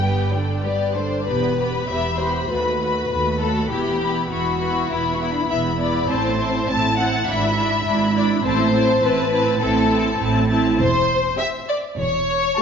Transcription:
Already playing: G1 G2 G5
0.00 G3 B3 G4 B4
0.32 D3 G3 D4 D5
0.63 G3 B3 G4 B4 D5
0.95 D3 G3 D4 C5 D5
1.26 E1 E2 B3 G4 B4 B5
1.59 B3 G4 B5
1.88 E1 E2 B3 G4 E5 B5
2.19 B3 G4 C5 B5
2.49 D#2 A3 F#4 B4 B5
2.81 A3 F#4 B5
3.10 D#2 A3 F#4 B5
3.41 A3 F#4 A4 B5
3.70 E1 E2 B3 E4 G4 B5
4.01 B3 E4 B5
4.30 E1 E2 B3 E4 F#4 B5
4.61 B3 E4 B5
4.90 E1 E2 B3 E4 B5
5.15 F#4
5.20 B3 E4 B5
5.32 D4
5.41 E4
5.50 E1 E2 B3 E4 E5 B5
5.79 B3 E4 D5 B5
6.09 A1 A2 C4 E4 C5 A5
6.39 C4 E4 A5
6.68 A1 A2 C4 E4 A5
6.98 C4 E4 F#5 A5
7.28 G#1 G#2 D4 E4 E5 B5
7.57 D4 E4 B5
7.86 G#1 G#2 D4 E4 B5
8.15 D4 E4 D5 B5
8.44 A1 A2 C4 E4 C5 A5
8.74 C4 E4 A5
9.03 A1 A2 C4 E4 B4 A5
9.33 C4 E4 A5
9.62 A1 A2 C4 E4 A4 A5
9.91 C4 E4 A5
10.20 A1 A2 C4 E4 A5
10.50 C4 E4 A5
10.79 E1 E2 C5
11.39 C4 G4 E5 G5
11.69 D5
11.98 E1 E2 C#5
12.58 A3 G4 A5

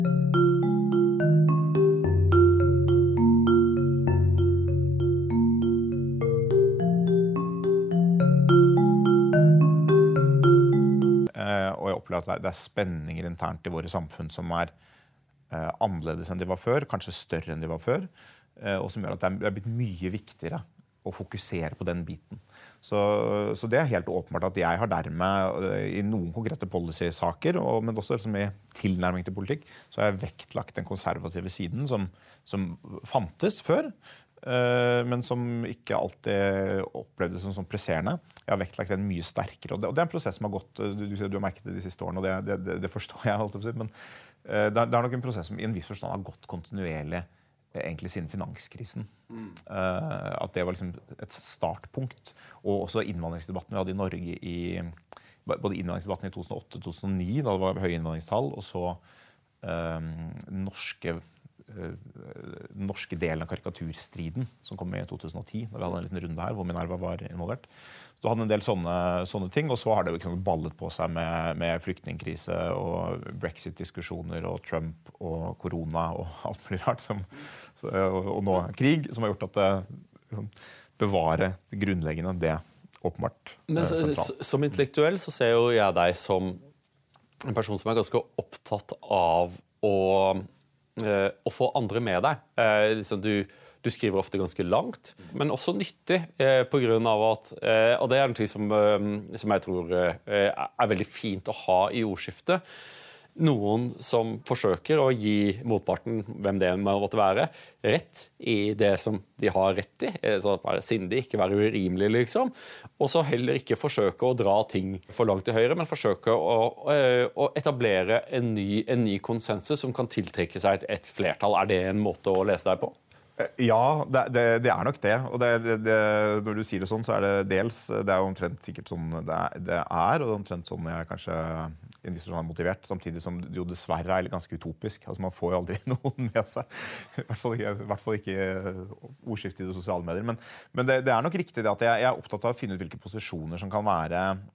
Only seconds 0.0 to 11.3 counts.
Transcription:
0.05 C#3
0.34 F4
0.63 G#3
0.92 F4
1.20 D#3
1.49 C#4
1.75 C#4 G4
2.04 F#2
2.32 F4
2.60 C#3
2.89 F4
3.17 A#3
3.47 F4
3.77 C#3
4.08 F#2
4.38 F4
4.69 C#3
5.00 F4
5.30 A#3
5.62 F4
5.92 C#3
6.21 A#2
6.51 G4
6.80 F3
7.07 G4
7.36 C#4
7.64 G4
7.91 F3
8.20 C#3
8.49 F4
8.77 G#3
9.05 F4
9.33 D#3
9.61 C#4
9.89 C#4 G4
10.16 C#3
10.44 F4
10.73 G#3
11.02 F4

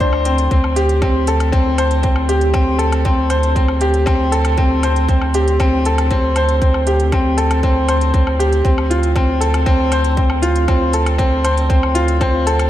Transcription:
Already playing: D2 C4 D4 F4 A4
0.00 C5, kick, closed hi-hat
0.13 low woodblock
0.25 C4, closed hi-hat
0.38 closed hi-hat
0.51 D2 C4, kick, closed hi-hat
0.64 low woodblock
0.76 G4, closed hi-hat
0.89 closed hi-hat
1.02 C4, kick, closed hi-hat, low woodblock
1.27 A4, closed hi-hat
1.40 closed hi-hat, low woodblock
1.52 C4, kick, closed hi-hat
1.78 C5, closed hi-hat, low woodblock
1.91 closed hi-hat
2.03 C4, kick, closed hi-hat
2.16 low woodblock
2.29 G4, closed hi-hat
2.41 closed hi-hat
2.54 C4, kick, closed hi-hat, low woodblock
2.79 A4, closed hi-hat
2.92 closed hi-hat, low woodblock
3.05 C4, kick, closed hi-hat
3.30 C5, closed hi-hat, low woodblock
3.43 closed hi-hat
3.56 C4, kick, closed hi-hat
3.68 low woodblock
3.81 G4, closed hi-hat
3.94 closed hi-hat
4.06 C4, kick, closed hi-hat, low woodblock
4.32 A4, closed hi-hat
4.45 closed hi-hat, low woodblock
4.57 C4, kick, closed hi-hat
4.83 C5, closed hi-hat, low woodblock
4.96 closed hi-hat
5.09 C4, kick, closed hi-hat
5.22 low woodblock
5.34 G4, closed hi-hat
5.48 closed hi-hat
5.60 C4, kick, closed hi-hat, low woodblock
5.85 A4, closed hi-hat
5.98 closed hi-hat, low woodblock
6.11 C4, kick, closed hi-hat
6.36 C5, closed hi-hat, low woodblock
6.49 closed hi-hat
6.62 C4, kick, closed hi-hat
6.74 low woodblock
6.87 G4, closed hi-hat
7.00 closed hi-hat
7.12 C4, kick, closed hi-hat, low woodblock
7.37 A4, closed hi-hat
7.51 closed hi-hat, low woodblock
7.63 C4, kick, closed hi-hat
7.89 C5, closed hi-hat, low woodblock
8.01 closed hi-hat
8.14 C4, kick, closed hi-hat
8.27 low woodblock
8.39 G4, closed hi-hat
8.53 closed hi-hat
8.65 D2 C4, kick, closed hi-hat
8.78 low woodblock
8.90 F4, closed hi-hat
9.03 closed hi-hat
9.16 C4, kick, closed hi-hat, low woodblock
9.41 A4, closed hi-hat
9.54 closed hi-hat, low woodblock
9.66 C4, kick, closed hi-hat
9.92 C5, closed hi-hat, low woodblock
10.04 closed hi-hat
10.17 C4, kick, closed hi-hat
10.30 low woodblock
10.42 F4, closed hi-hat
10.56 closed hi-hat
10.68 C4, kick, closed hi-hat, low woodblock
10.93 A4, closed hi-hat
11.06 closed hi-hat, low woodblock
11.18 C4, kick, closed hi-hat
11.44 C5, closed hi-hat, low woodblock
11.57 closed hi-hat
11.70 C4, kick, closed hi-hat
11.83 low woodblock
11.95 F4, closed hi-hat
12.08 closed hi-hat
12.21 C4, kick, closed hi-hat, low woodblock
12.47 A4, closed hi-hat
12.59 closed hi-hat, low woodblock

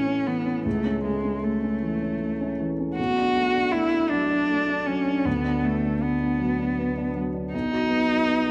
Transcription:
Already playing: A1 E3 A3 C#4
0.07 C#4
0.26 E3 B3
0.45 C#4
0.65 C#2 A3
0.85 C#4
1.04 G#3 A3
1.24 C#4
1.43 A3
1.63 C#4
1.82 E3
2.02 C#4
2.21 A3
2.41 C#4
2.60 E3
2.80 C#4
2.96 B1 F#4
3.18 D4
3.36 A3
3.55 D4
3.71 A3 E4
3.93 D4
4.09 F#3 D4
4.31 D4
4.50 A3
4.69 D4
4.86 F#3 C#4
5.07 D4
5.25 D2 B3
5.44 D4
5.63 A3 B3
5.82 D4
6.01 B3
6.20 D4
6.39 F#3
6.59 D4
6.79 B3
6.97 D4
7.15 F#3
7.34 D4
7.53 B1 D#4
7.72 F#4
7.89 B3
8.09 F#4
8.27 B3
8.45 F#4

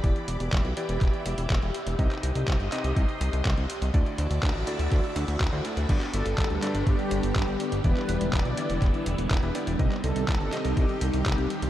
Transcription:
Already playing: B5 D6
0.04 E1 E3 B3 E4 G4 D5 E5, kick, closed hi-hat
0.16 closed hi-hat
0.28 E1, closed hi-hat
0.40 E1, closed hi-hat
0.52 E1, kick, clap, closed hi-hat
0.65 B1, closed hi-hat
0.77 E3 B3 E4 G4 D5, closed hi-hat
0.89 E1, closed hi-hat
1.01 E1, kick, clap, closed hi-hat
1.13 closed hi-hat
1.26 E1, closed hi-hat
1.38 E1, closed hi-hat
1.50 E1, kick, clap, closed hi-hat
1.62 E1, closed hi-hat
1.75 closed hi-hat
1.87 E1, closed hi-hat
1.99 C2 C3 C4 D#4 G4 D#5 C6 D#6, kick, closed hi-hat
2.11 clap, closed hi-hat
2.23 C2, closed hi-hat
2.35 C2, closed hi-hat
2.48 C2, kick, clap, closed hi-hat
2.60 G1, closed hi-hat
2.72 C3 C4 D#4 G4 D#5, clap, closed hi-hat
2.84 C2, closed hi-hat
2.96 C2, kick, closed hi-hat
3.09 closed hi-hat
3.21 C2, closed hi-hat
3.33 C2, closed hi-hat
3.45 C2, kick, clap, closed hi-hat
3.57 C2, closed hi-hat
3.70 closed hi-hat
3.82 C2, closed hi-hat
3.94 D2 D3 A3 E4 F#4 D5 E5 A5 D6, kick, closed hi-hat
4.06 closed hi-hat
4.18 D2, closed hi-hat
4.30 D2, closed hi-hat
4.43 D2, kick, clap, closed hi-hat
4.55 A1, closed hi-hat
4.67 D3 A3 E4 F#4 D5, closed hi-hat
4.79 D2, closed hi-hat
4.92 D2, kick, clap, closed hi-hat
5.04 closed hi-hat
5.16 D2, closed hi-hat
5.28 D2, closed hi-hat
5.40 D2, kick, clap, closed hi-hat
5.52 D2 D3 A3 E4 F#4 C5, closed hi-hat
5.65 A3 E4 F#4 D5, closed hi-hat
5.77 D2, closed hi-hat
5.89 G1 G2 D3 G3 B3 D4 G4 D5, kick, closed hi-hat, crash
6.01 clap, closed hi-hat
6.14 G1 A4, closed hi-hat
6.26 G1, closed hi-hat
6.38 G1, kick, clap, closed hi-hat
6.50 D2, closed hi-hat
6.62 G2 B3 D4 G4 D5, clap, closed hi-hat
6.74 G1, closed hi-hat
6.87 G1 G4, kick, closed hi-hat
6.99 closed hi-hat
7.11 G1, closed hi-hat
7.23 G1, closed hi-hat
7.35 G1 G4, kick, clap, closed hi-hat
7.48 G1, closed hi-hat
7.60 closed hi-hat
7.72 G1, closed hi-hat
7.84 E1 E3 B3 E4 G4 B4 D5, kick, closed hi-hat
7.97 clap, closed hi-hat
8.09 E1, closed hi-hat
8.21 E1, closed hi-hat
8.33 E1 D5, kick, clap, closed hi-hat
8.45 B1, closed hi-hat
8.57 E3 B3 E4 G4 D5, closed hi-hat
8.70 E1, closed hi-hat
8.82 E1, kick, clap, closed hi-hat
8.94 closed hi-hat
9.06 E1, closed hi-hat
9.18 E1, closed hi-hat
9.31 E1, kick, clap, closed hi-hat
9.43 E1 E3 B3 E4 G4 B4, closed hi-hat
9.55 B3 E4 G4 D5, closed hi-hat
9.67 E1, closed hi-hat
9.79 C2 C3 D#3 C4 D#4 G4 D#5, kick, closed hi-hat
9.92 clap, closed hi-hat
10.04 C2 A4, closed hi-hat
10.16 C2, closed hi-hat
10.28 C2, kick, clap, closed hi-hat
10.40 G1, closed hi-hat
10.53 C3 C4 D#4 G4 D#5, clap, closed hi-hat
10.65 C2, closed hi-hat
10.77 C2 G4, kick, closed hi-hat
10.89 closed hi-hat
11.01 C2, closed hi-hat
11.14 C2, closed hi-hat
11.26 C2 G4, kick, clap, closed hi-hat
11.38 C2, closed hi-hat
11.50 closed hi-hat
11.62 C2, closed hi-hat

